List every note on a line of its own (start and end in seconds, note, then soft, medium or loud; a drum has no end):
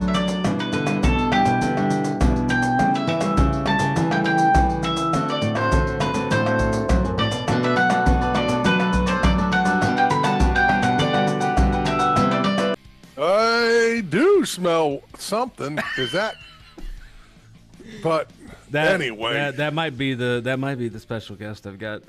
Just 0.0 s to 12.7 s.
0.00 0.42 F#3 medium
0.00 0.44 F#3 medium
0.00 0.40 A3 medium
0.00 0.40 D4 medium
0.00 0.40 F#4 medium
0.00 0.11 B4 medium
0.00 pandeiro soft
0.00 shaker soft
0.08 0.15 E5 medium
0.14 0.56 D5 medium
0.14 pandeiro medium
0.14 shaker medium
0.28 pandeiro medium
0.28 shaker medium
0.44 0.69 B2 medium
0.44 1.00 B2 medium
0.44 0.84 G3 medium
0.44 0.84 D4 medium
0.44 0.84 E4 medium
0.44 pandeiro medium
0.44 tamborim medium
0.44 shaker medium
0.44 surdo medium
0.59 0.72 B4 medium
0.59 pandeiro soft
0.59 shaker soft
0.73 0.98 D3 medium
0.73 1.04 B4 medium
0.73 pandeiro medium
0.73 shaker medium
0.87 1.27 G3 medium
0.87 1.27 D4 medium
0.87 1.27 E4 medium
0.87 pandeiro medium
0.87 tamborim medium
0.87 shaker medium
1.03 1.40 B2 loud
1.03 1.59 B2 medium
1.03 1.31 A4 medium
1.03 pandeiro medium
1.03 shaker medium
1.03 surdo loud
1.19 pandeiro soft
1.19 shaker soft
1.32 1.72 G3 medium
1.32 1.72 D4 medium
1.32 1.72 E4 medium
1.32 2.46 G4 medium
1.32 pandeiro medium
1.32 tamborim medium
1.45 1.59 B2 loud
1.45 pandeiro medium
1.45 shaker medium
1.62 2.18 B2 medium
1.62 2.12 D3 loud
1.62 pandeiro medium
1.62 shaker medium
1.62 surdo medium
1.77 2.16 G3 medium
1.77 2.17 D4 medium
1.77 2.17 E4 medium
1.77 pandeiro soft
1.77 tamborim medium
1.77 shaker soft
1.90 pandeiro medium
1.90 shaker medium
2.04 pandeiro medium
2.04 shaker medium
2.20 2.76 B2 medium
2.20 2.79 B2 medium
2.20 2.74 G3 medium
2.20 2.75 D4 medium
2.20 2.75 E4 medium
2.20 pandeiro medium
2.20 tamborim medium
2.20 shaker medium
2.20 surdo loud
2.36 pandeiro soft
2.36 shaker soft
2.49 2.95 G5 loud
2.49 pandeiro medium
2.49 shaker medium
2.62 pandeiro medium
2.62 shaker medium
2.79 3.04 C#3 medium
2.79 3.35 C#3 medium
2.79 3.07 G3 medium
2.79 3.07 A3 medium
2.79 3.07 E4 medium
2.79 pandeiro medium
2.79 tamborim medium
2.79 shaker medium
2.79 surdo medium
2.94 3.07 E5 medium
2.94 pandeiro soft
2.94 shaker soft
3.07 3.33 E3 medium
3.07 3.63 E5 medium
3.07 pandeiro medium
3.21 3.61 G3 medium
3.21 3.61 A3 medium
3.21 3.62 E4 medium
3.21 pandeiro medium
3.21 tamborim medium
3.21 shaker medium
3.37 3.93 C#3 medium
3.37 3.75 C#3 loud
3.37 pandeiro medium
3.37 shaker medium
3.37 surdo loud
3.53 pandeiro soft
3.53 shaker soft
3.66 4.06 G3 medium
3.66 4.06 A3 medium
3.66 4.06 E4 medium
3.66 4.08 A5 loud
3.66 pandeiro medium
3.66 tamborim medium
3.79 3.93 C#3 loud
3.79 pandeiro medium
3.79 shaker medium
3.96 4.52 C#3 medium
3.96 4.46 E3 loud
3.96 pandeiro medium
3.96 shaker medium
3.96 surdo medium
4.11 4.51 G3 medium
4.11 4.51 A3 medium
4.11 4.51 E4 medium
4.11 4.17 G5 loud
4.11 pandeiro soft
4.11 tamborim medium
4.11 shaker soft
4.24 4.80 G5 loud
4.24 pandeiro medium
4.38 pandeiro medium
4.38 shaker medium
4.55 5.11 C#3 medium
4.55 5.14 E3 medium
4.55 4.93 G3 medium
4.55 4.93 A3 medium
4.55 4.93 E4 medium
4.55 pandeiro medium
4.55 tamborim medium
4.55 shaker medium
4.55 surdo loud
4.70 pandeiro soft
4.70 shaker soft
4.83 5.29 E5 medium
4.83 pandeiro medium
4.83 shaker medium
4.97 pandeiro medium
4.97 shaker medium
5.13 5.69 D3 medium
5.13 5.38 D3 medium
5.13 5.53 A3 medium
5.13 5.53 C4 medium
5.13 5.53 F#4 medium
5.13 pandeiro medium
5.13 tamborim medium
5.13 shaker medium
5.13 surdo medium
5.28 5.56 D5 medium
5.28 pandeiro soft
5.28 shaker soft
5.41 5.67 A2 medium
5.41 pandeiro medium
5.41 shaker medium
5.55 5.96 A3 medium
5.55 5.96 C4 medium
5.55 5.96 F#4 medium
5.55 5.98 C5 medium
5.55 pandeiro medium
5.55 tamborim medium
5.55 shaker medium
5.72 6.28 A2 medium
5.72 6.09 D3 medium
5.72 pandeiro medium
5.72 shaker medium
5.72 surdo loud
5.87 pandeiro soft
5.87 shaker soft
6.00 6.10 A3 medium
6.00 6.10 C4 medium
6.00 6.10 F#4 medium
6.00 6.28 B4 medium
6.00 pandeiro medium
6.00 tamborim medium
6.00 shaker medium
6.14 6.27 D3 medium
6.14 6.40 A3 medium
6.14 6.40 C4 medium
6.14 6.40 F#4 medium
6.14 pandeiro medium
6.14 shaker medium
6.31 6.80 A2 loud
6.31 6.86 D3 medium
6.31 7.18 C5 medium
6.31 pandeiro medium
6.31 shaker medium
6.31 surdo medium
6.46 6.85 A3 medium
6.46 6.85 C4 medium
6.46 6.85 F#4 medium
6.46 pandeiro soft
6.46 tamborim medium
6.46 shaker soft
6.59 pandeiro medium
6.59 shaker medium
6.59 surdo medium
6.73 pandeiro medium
6.73 shaker medium
6.89 7.45 A2 medium
6.89 7.04 F#3 medium
6.89 7.27 A3 medium
6.89 7.27 C4 medium
6.89 7.27 F#4 medium
6.89 pandeiro medium
6.89 tamborim medium
6.89 shaker medium
6.89 surdo loud
7.05 7.17 F#2 medium
7.05 pandeiro soft
7.05 shaker soft
7.18 7.31 A2 medium
7.18 7.64 D5 loud
7.18 pandeiro medium
7.31 7.45 B2 medium
7.31 pandeiro medium
7.31 shaker medium
7.47 8.03 B2 medium
7.47 7.73 B2 medium
7.47 7.75 A3 medium
7.47 7.61 D4 soft
7.47 7.75 D4 medium
7.47 7.75 F#4 medium
7.47 7.61 A4 medium
7.47 7.62 B4 medium
7.47 7.61 D5 medium
7.47 pandeiro medium
7.47 tamborim medium
7.47 shaker medium
7.47 surdo medium
7.62 7.75 A4 soft
7.62 7.76 B4 medium
7.62 7.76 D5 medium
7.62 7.76 E5 medium
7.62 pandeiro soft
7.62 shaker soft
7.76 8.01 F#3 medium
7.76 8.37 F#5 loud
7.76 muted cavaquinho stroke soft
7.76 pandeiro medium
7.90 8.30 A3 medium
7.90 8.30 D4 medium
7.90 8.31 F#4 medium
7.90 8.05 A4 soft
7.90 8.04 B4 medium
7.90 8.04 D5 medium
7.90 pandeiro medium
7.90 tamborim medium
7.90 shaker medium
8.06 8.44 B2 loud
8.06 8.62 F#3 medium
8.06 8.19 D4 soft
8.06 8.20 A4 medium
8.06 8.20 B4 medium
8.06 8.20 D5 medium
8.06 pandeiro medium
8.06 shaker medium
8.06 surdo loud
8.21 8.34 A4 medium
8.21 8.35 B4 medium
8.21 8.34 D5 medium
8.21 pandeiro soft
8.21 shaker soft
8.34 8.59 A3 medium
8.34 8.63 D4 medium
8.34 8.60 D4 medium
8.34 8.60 F#4 medium
8.34 8.63 A4 medium
8.34 8.64 B4 medium
8.34 8.63 D5 medium
8.34 8.64 D5 medium
8.34 pandeiro medium
8.34 tamborim medium
8.34 shaker medium
8.48 8.61 B2 loud
8.48 pandeiro medium
8.48 shaker medium
8.64 9.20 B2 medium
8.64 9.15 F#3 loud
8.64 8.89 A3 medium
8.64 8.78 D4 medium
8.64 8.89 D4 medium
8.64 8.89 F#4 medium
8.64 8.78 A4 soft
8.64 9.06 B4 loud
8.64 8.79 B4 medium
8.64 8.78 D5 medium
8.64 pandeiro medium
8.64 shaker medium
8.64 surdo medium
8.79 8.92 A4 medium
8.79 8.93 B4 medium
8.79 8.93 D5 medium
8.79 pandeiro soft
8.79 tamborim medium
8.79 shaker soft
8.92 9.32 A3 medium
8.92 9.33 D4 medium
8.92 9.33 F#4 medium
8.92 muted cavaquinho stroke soft
8.92 pandeiro medium
8.92 shaker medium
8.92 surdo medium
9.06 9.37 A4 medium
9.06 9.36 B4 medium
9.06 9.22 C5 medium
9.06 9.35 D5 medium
9.06 pandeiro medium
9.06 shaker medium
9.23 9.82 F#3 medium
9.23 9.79 F#3 medium
9.23 9.32 D5 loud
9.23 pandeiro medium
9.23 tamborim medium
9.23 shaker medium
9.23 surdo loud
9.38 9.62 A3 medium
9.38 9.63 D4 medium
9.38 9.63 F#4 medium
9.38 9.51 A4 medium
9.38 9.52 B4 medium
9.38 9.52 D5 medium
9.38 pandeiro soft
9.38 shaker soft
9.51 9.65 D4 medium
9.51 9.66 A4 medium
9.51 9.65 B4 medium
9.51 9.64 D5 medium
9.51 9.93 F#5 loud
9.51 pandeiro medium
9.65 10.20 G3 medium
9.65 10.20 D4 medium
9.65 10.20 F#4 medium
9.65 9.81 A4 medium
9.65 9.80 B4 medium
9.65 9.80 D5 medium
9.65 pandeiro medium
9.65 shaker medium
9.81 10.07 B2 loud
9.81 10.37 B2 medium
9.81 9.95 D4 soft
9.81 9.95 G4 medium
9.81 9.96 B4 medium
9.81 9.95 F#5 medium
9.81 pandeiro medium
9.81 tamborim medium
9.81 shaker medium
9.81 surdo medium
9.96 10.09 G4 medium
9.96 10.10 B4 medium
9.96 10.10 F#5 medium
9.96 10.03 G5 medium
9.96 pandeiro soft
9.96 shaker soft
10.10 10.36 D3 medium
10.10 10.24 B5 loud
10.10 muted cavaquinho stroke soft
10.10 pandeiro medium
10.10 shaker medium
10.23 10.64 G3 medium
10.23 10.64 D4 medium
10.23 10.64 F#4 medium
10.23 10.39 G4 medium
10.23 10.39 B4 medium
10.23 10.38 F#5 medium
10.23 10.52 A5 medium
10.23 pandeiro medium
10.23 tamborim medium
10.23 shaker medium
10.40 10.77 B2 loud
10.40 10.96 B2 medium
10.40 10.53 D4 medium
10.40 10.54 G4 medium
10.40 10.54 B4 medium
10.40 10.54 F#5 medium
10.40 pandeiro medium
10.40 shaker medium
10.40 surdo loud
10.55 10.68 G4 medium
10.55 10.69 B4 medium
10.55 10.68 F#5 medium
10.55 10.83 G5 loud
10.55 pandeiro soft
10.55 shaker soft
10.68 11.08 G3 medium
10.68 10.97 D4 medium
10.68 11.08 D4 medium
10.68 11.08 F#4 medium
10.68 10.97 G4 medium
10.68 10.98 B4 medium
10.68 10.98 F#5 medium
10.68 pandeiro medium
10.68 tamborim medium
10.82 10.95 B2 loud
10.82 10.97 F#5 medium
10.82 pandeiro medium
10.82 shaker medium
10.98 11.54 B2 medium
10.98 11.48 D3 loud
10.98 11.12 D4 medium
10.98 11.13 G4 medium
10.98 11.13 B4 medium
10.98 11.83 D5 medium
10.98 11.12 F#5 medium
10.98 pandeiro medium
10.98 shaker medium
10.98 surdo medium
11.13 11.53 G3 medium
11.13 11.53 D4 medium
11.13 11.53 F#4 medium
11.13 11.26 G4 medium
11.13 11.27 B4 medium
11.13 11.27 F#5 medium
11.13 pandeiro soft
11.13 tamborim medium
11.13 shaker soft
11.27 muted cavaquinho stroke soft
11.27 pandeiro medium
11.27 shaker medium
11.40 11.71 G4 medium
11.40 11.70 B4 medium
11.40 11.70 F#5 medium
11.40 pandeiro medium
11.40 shaker medium
11.57 12.13 B2 medium
11.57 12.16 D3 medium
11.57 12.11 G3 medium
11.57 12.11 D4 medium
11.57 12.11 F#4 medium
11.57 pandeiro medium
11.57 tamborim medium
11.57 shaker medium
11.57 surdo loud
11.72 11.85 G4 medium
11.72 11.85 B4 medium
11.72 11.86 F#5 medium
11.72 pandeiro soft
11.72 shaker soft
11.85 11.99 D4 medium
11.85 12.00 G4 medium
11.85 11.99 B4 medium
11.85 12.31 E5 loud
11.85 11.98 F#5 medium
11.85 pandeiro medium
11.85 shaker medium
11.99 12.14 G4 medium
11.99 12.14 B4 medium
11.99 12.13 F#5 medium
11.99 pandeiro medium
11.99 shaker medium
12.15 12.71 C3 medium
12.15 12.41 C3 medium
12.15 12.43 G3 medium
12.15 12.44 B3 medium
12.15 12.44 E4 medium
12.15 12.29 G4 medium
12.15 12.30 B4 medium
12.15 12.30 C5 medium
12.15 12.30 E5 medium
12.15 pandeiro medium
12.15 tamborim medium
12.15 shaker medium
12.15 surdo medium
12.31 12.44 B4 medium
12.31 12.44 C5 soft
12.31 12.36 D5 medium
12.31 12.44 E5 medium
12.31 pandeiro soft
12.31 shaker soft
12.44 12.69 G3 loud
12.44 12.75 D5 loud
12.44 muted cavaquinho stroke soft
12.44 pandeiro medium
12.57 12.75 G3 medium
12.57 12.75 B3 medium
12.57 12.75 E4 medium
12.57 12.73 B4 medium
12.57 12.74 C5 medium
12.57 12.72 E5 medium
12.57 pandeiro medium
12.57 tamborim medium
12.57 shaker medium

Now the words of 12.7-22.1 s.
I do smell something. Is that? But That, anyway, that, that might be the that might be the special guest I've got